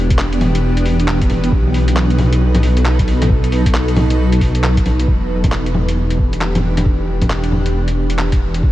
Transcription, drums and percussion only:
0.10 kick, closed hi-hat
0.19 clap
0.33 closed hi-hat
0.41 open hi-hat, low bongo
0.55 closed hi-hat
0.77 closed hi-hat
0.86 open hi-hat
1.00 closed hi-hat
1.08 clap
1.21 kick, closed hi-hat
1.30 open hi-hat, low bongo
1.44 closed hi-hat
1.52 kick
1.74 open hi-hat
1.88 closed hi-hat
1.96 clap
2.10 closed hi-hat
2.18 open hi-hat, low bongo
2.33 closed hi-hat
2.55 closed hi-hat, low bongo
2.63 open hi-hat
2.77 closed hi-hat
2.85 clap
2.99 kick, closed hi-hat
3.08 open hi-hat
3.22 closed hi-hat, low bongo
3.30 kick
3.44 closed hi-hat
3.52 open hi-hat
3.66 kick, closed hi-hat
3.74 clap
3.88 closed hi-hat
3.96 open hi-hat, low bongo
4.10 closed hi-hat
4.32 closed hi-hat
4.41 kick, open hi-hat
4.55 closed hi-hat
4.64 clap
4.77 kick, closed hi-hat
4.86 open hi-hat, low bongo
5.00 closed hi-hat
5.08 kick
5.44 kick, closed hi-hat, low bongo
5.52 clap
5.66 closed hi-hat
5.74 low bongo
5.89 closed hi-hat
6.10 closed hi-hat
6.19 kick
6.33 closed hi-hat
6.41 clap
6.55 closed hi-hat, low bongo
6.77 closed hi-hat, low bongo
6.86 kick
7.21 kick, closed hi-hat, low bongo
7.30 clap
7.44 closed hi-hat
7.52 low bongo
7.66 closed hi-hat
7.88 closed hi-hat
8.10 closed hi-hat
8.19 clap
8.32 kick, closed hi-hat
8.54 closed hi-hat
8.63 kick

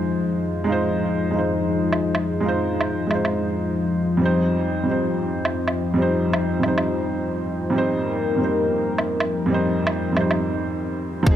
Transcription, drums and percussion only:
1.93 low woodblock
2.15 low woodblock
2.81 low woodblock
3.11 low woodblock
3.25 low woodblock
5.45 low woodblock
5.67 low woodblock
6.33 low woodblock
6.63 low woodblock
6.78 low woodblock
8.98 low woodblock
9.20 low woodblock
9.87 low woodblock
10.17 low woodblock
10.31 low woodblock
11.27 kick

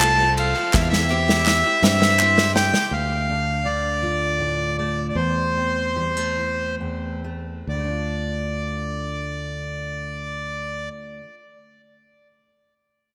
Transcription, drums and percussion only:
0.01 clap, ride
0.38 ride
0.56 clap
0.73 kick, snare, clap
0.92 snare, clap
1.29 snare
1.46 snare, clap
1.65 clap
1.84 snare
2.01 snare, clap
2.19 clap
2.38 snare, clap
2.56 snare
2.74 snare

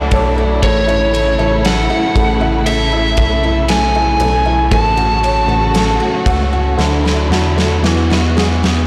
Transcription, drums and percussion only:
0.11 kick, ride
0.63 kick, ride
0.89 ride
1.14 ride
1.65 snare, ride
2.16 kick, ride
2.66 ride
3.17 kick, ride
3.69 snare, ride
4.20 ride
4.72 kick, ride
4.97 ride
5.24 ride
5.75 snare, ride
6.26 kick, ride
6.80 snare
7.06 snare
7.32 snare
7.59 snare
7.84 snare
8.12 snare
8.38 snare
8.64 snare

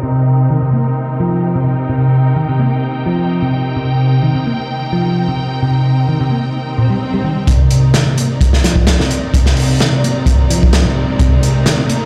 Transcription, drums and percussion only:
7.47 kick, closed hi-hat
7.71 closed hi-hat
7.94 snare, closed hi-hat
8.18 closed hi-hat
8.41 kick, closed hi-hat
8.53 snare
8.64 snare, closed hi-hat
8.76 kick
8.87 snare, closed hi-hat
9.00 snare
9.11 closed hi-hat
9.34 kick, closed hi-hat
9.46 snare
9.57 open hi-hat
9.80 snare, closed hi-hat
10.04 closed hi-hat
10.26 kick, closed hi-hat
10.50 closed hi-hat
10.63 kick
10.73 snare, closed hi-hat
11.19 kick, closed hi-hat
11.43 closed hi-hat
11.66 snare, closed hi-hat
11.89 closed hi-hat

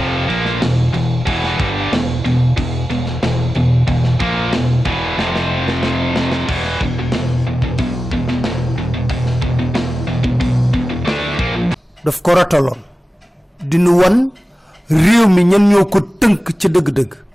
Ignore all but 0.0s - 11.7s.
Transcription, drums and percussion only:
0.30 crash
0.45 snare
0.62 snare, crash
0.94 crash
1.27 kick, crash
1.43 snare
1.60 kick, crash
1.93 snare, crash
2.26 crash
2.58 kick, crash
2.91 crash
3.06 snare
3.23 snare, crash
3.55 crash
3.88 kick, crash
4.04 snare
4.20 kick, crash
4.53 snare, crash
4.85 kick, crash
5.19 snare
5.35 snare
5.68 snare
5.83 snare
6.16 snare
6.31 snare
6.48 kick, crash
6.64 snare
6.81 kick
7.12 snare, open hi-hat
7.62 kick
7.78 kick, open hi-hat
8.11 kick
8.28 snare
8.44 snare, open hi-hat
9.09 kick, open hi-hat
9.26 snare
9.42 kick
9.75 snare, open hi-hat
10.24 kick
10.41 kick, open hi-hat
10.74 kick
11.07 snare, open hi-hat
11.39 kick
11.71 open hi-hat

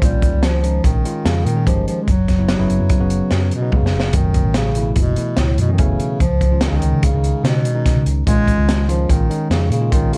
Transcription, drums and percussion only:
0.02 kick, closed hi-hat
0.22 kick, closed hi-hat
0.43 snare, closed hi-hat
0.64 closed hi-hat
0.84 kick, closed hi-hat
1.05 closed hi-hat
1.26 snare, closed hi-hat
1.46 closed hi-hat
1.67 kick, closed hi-hat
1.88 closed hi-hat
2.08 kick, closed hi-hat
2.28 kick, snare, closed hi-hat
2.49 snare, closed hi-hat
2.70 closed hi-hat
2.90 kick, closed hi-hat
3.10 closed hi-hat
3.31 snare, closed hi-hat
3.51 closed hi-hat
3.72 kick, high tom
3.86 snare
4.00 snare
4.13 kick, closed hi-hat
4.34 kick, closed hi-hat
4.54 snare, closed hi-hat
4.75 closed hi-hat
4.96 kick, closed hi-hat
5.16 closed hi-hat
5.37 snare, closed hi-hat
5.58 closed hi-hat
5.78 kick, closed hi-hat
6.00 closed hi-hat
6.20 kick, closed hi-hat
6.41 kick, closed hi-hat
6.61 snare, closed hi-hat
6.82 closed hi-hat
7.03 kick, closed hi-hat
7.24 closed hi-hat
7.45 snare, closed hi-hat
7.65 closed hi-hat
7.86 kick, snare, closed hi-hat
8.06 closed hi-hat
8.27 kick, closed hi-hat
8.48 kick, closed hi-hat
8.69 snare, closed hi-hat
8.89 closed hi-hat
9.10 kick, closed hi-hat
9.31 closed hi-hat
9.51 snare, closed hi-hat
9.72 closed hi-hat
9.92 kick, closed hi-hat
10.13 closed hi-hat

